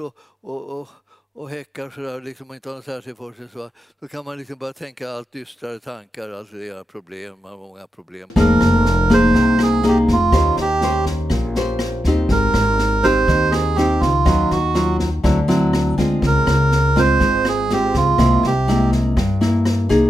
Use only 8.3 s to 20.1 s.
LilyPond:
<<
  \new Staff \with { instrumentName = "Melodica" } { \time 4/4 \key f \minor \tempo 4 = 122 bes'4. c''4 aes'8 g'8 f'8~ | f'8 g'4 r2 r8 | bes'4. c''4 aes'8 g'8 f'8~ | f'8 ges'4 r2 r8 |
bes'4. c''4 aes'8 g'8 f'8~ | f'8 g'4 r2 r8 | }
  \new Staff \with { instrumentName = "Nylon-string guitar" } { \time 4/4 \key f \minor << { <bes ees' aes'>4 r8 <bes ees' aes'>4. <bes ees' aes'>8 r8 | <des' g' c''>8 r8 <des' g' c''>4. <des' g' c''>4 <c' ees' g'>8~ | <c' ees' g'>4. <c' ees' g'>4. <c' ees' g'>8 r8 | <ges des' f'>8 r8 <ges des' f'>8 r8 <fis c' e'>8 <fis c' e'>4 <aes c' f'>8~ |
<aes c' f'>4. <aes c' f'>4. <aes c' f'>4 | <aes bes e'>8 r8 <aes bes e'>4 r8 <bes e'>4 <bes ees' aes'>8 | } \\ { f2 c2 | ees2 bes,2 | aes2 ees2 | ees2 d2 |
des2 aes,2 | c2 g,2 | } >> }
  \new Staff \with { instrumentName = "Upright bass" } { \clef bass \time 4/4 \key f \minor f,,8 f,,4. c,4. f,,8 | ees,8 ees,4. bes,,4. ees,8 | aes,,8 aes,,4. ees,4. des,8 | ees,8 ees,4. d,4. d,8 |
des,8 des,4. aes,,4. des,8 | c,8 c,4. g,4. c,8 | }
  \new DrumStaff \with { instrumentName = "Drums" } \drummode { \time 4/4 <bd sn>8 <ss sn>8 sn8 <bd sn>8 <bd sn>8 <ss sn>8 sn8 <bd sn>8 | <bd ss sn>8 sn8 sn8 <bd sn>8 <bd ss sn>8 sn8 <ss sn>8 <bd sn>8 | <bd sn>8 <ss sn>8 sn8 <bd sn>8 <bd sn>8 <ss sn>8 sn8 <bd sn>8 | <bd ss sn>8 sn8 sn8 <bd sn>8 <bd ss sn>8 sn8 <ss sn>8 <bd sn>8 |
<bd sn>8 <ss sn>8 sn8 <bd sn>8 <bd sn>8 <ss sn>8 sn8 <bd sn>8 | <bd ss sn>8 sn8 sn8 <bd sn>8 <bd ss sn>8 sn8 <ss sn>8 <bd sn>8 | }
>>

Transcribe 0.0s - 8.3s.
och, och, och, och häckar så där, liksom, och inte har något särskilt för sig så, så kan man liksom bara tänka allt dystrare tankar, alltså era problem, hur många problem